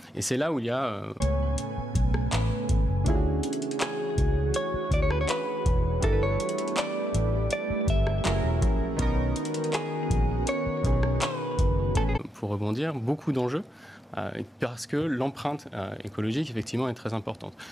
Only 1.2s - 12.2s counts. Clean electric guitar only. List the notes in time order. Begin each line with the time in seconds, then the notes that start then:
Already playing: C#5
3.82 G#4
4.56 C#5
4.94 D5
5.02 C#5
5.12 B4
5.21 C#5
5.30 B4
6.04 A4
6.23 C#5
6.78 D5
7.53 D5
7.90 E5
9.75 G#4
10.49 C#5
11.23 B4
11.97 A4
12.09 G#4
12.15 A4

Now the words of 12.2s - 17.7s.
pour rebondir, beaucoup d'enjeux. Parce que l'empreinte écologique, effectivement, est très importante.